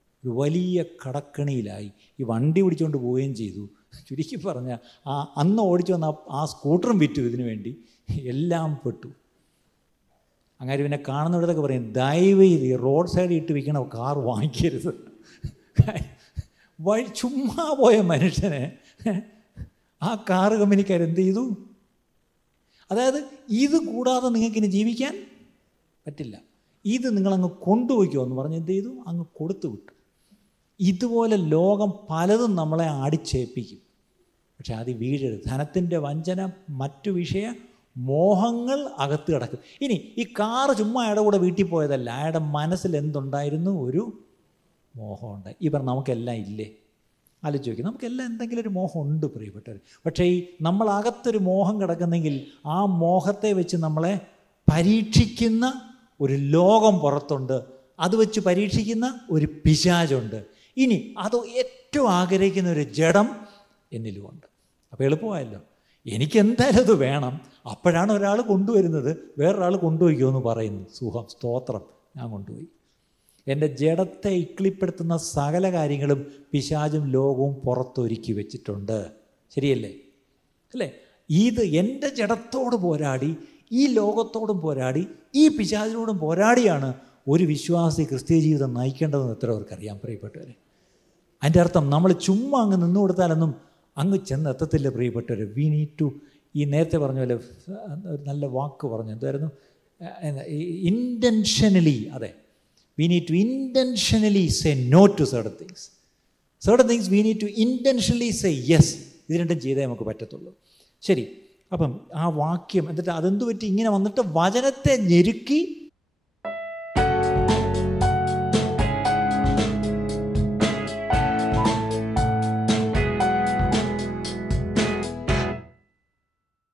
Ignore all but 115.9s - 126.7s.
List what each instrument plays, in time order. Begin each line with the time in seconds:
116.45 grand piano E5
116.95 upright bass F#1, clean electric guitar F#2 C#3 A3, twelve-string acoustic guitar F#3 C#4 F#4 A4, grand piano F#5, kick, closed hi-hat
117.23 closed hi-hat
117.35 upright bass F#1, kick
117.48 twelve-string acoustic guitar F#3 C#4 F#4 A4, grand piano A5, snare, closed hi-hat
117.73 twelve-string acoustic guitar C#4 F#4 A4, closed hi-hat
118.00 upright bass F#2, grand piano F#5, kick, closed hi-hat
118.27 closed hi-hat
118.52 twelve-string acoustic guitar F#3 C#4 F#4 A4, snare, closed hi-hat
118.78 upright bass G#1, clean electric guitar G#2 C#3, twelve-string acoustic guitar G#3 C#4 E4 G#4, grand piano G#5, kick, closed hi-hat
119.04 twelve-string acoustic guitar G#2 C#3 G#3 C#4 E4 G#4, grand piano F#5, closed hi-hat
119.31 closed hi-hat
119.44 upright bass G#1, kick, snare
119.56 twelve-string acoustic guitar G#3 C#4 E4 G#4, grand piano E5, snare, closed hi-hat
119.83 twelve-string acoustic guitar G#3 C#4 E4 G#4, closed hi-hat
120.09 closed hi-hat
120.35 upright bass G#1, kick, closed hi-hat
120.60 clean electric guitar G#2 C#3, twelve-string acoustic guitar G#3 C#4 E4 G#4, grand piano E5, snare, closed hi-hat
120.86 twelve-string acoustic guitar G#3 C#4 E4 G#4, closed hi-hat
121.10 upright bass A1, twelve-string acoustic guitar A2 E3 A3 C#4 E4 A4, grand piano F#5, kick, closed hi-hat
121.39 closed hi-hat
121.52 upright bass A1, kick, snare
121.57 grand piano B5
121.64 twelve-string acoustic guitar A3 C#4 E4 A4, grand piano A5, snare, closed hi-hat
121.90 twelve-string acoustic guitar A3 C#4 E4 A4, closed hi-hat
122.16 upright bass A2, grand piano F#5, kick, closed hi-hat
122.42 closed hi-hat
122.68 twelve-string acoustic guitar A3 C#4 E4 A4, snare, closed hi-hat
122.93 upright bass E1, clean electric guitar E2 B2 F#3 G#3, twelve-string acoustic guitar B3 E4 G#4, grand piano E5, kick, closed hi-hat
123.20 twelve-string acoustic guitar E3 F#3 B3 E4 G#4, grand piano F#5, closed hi-hat
123.46 closed hi-hat
123.59 upright bass E1, kick
123.71 twelve-string acoustic guitar F#3 B3 E4 G#4, grand piano G#5, snare, closed hi-hat
123.98 twelve-string acoustic guitar B3 E4 G#4, closed hi-hat
124.25 closed hi-hat
124.51 upright bass E1, kick, closed hi-hat
124.75 clean electric guitar E2 B2 G#3, twelve-string acoustic guitar F#3 B3 E4 G#4, snare, closed hi-hat
125.02 twelve-string acoustic guitar B3 E4 G#4, closed hi-hat
125.27 upright bass E1, clean electric guitar E2 B2 G#3, twelve-string acoustic guitar E3 F#3 B3 E4 G#4, grand piano E5, kick, crash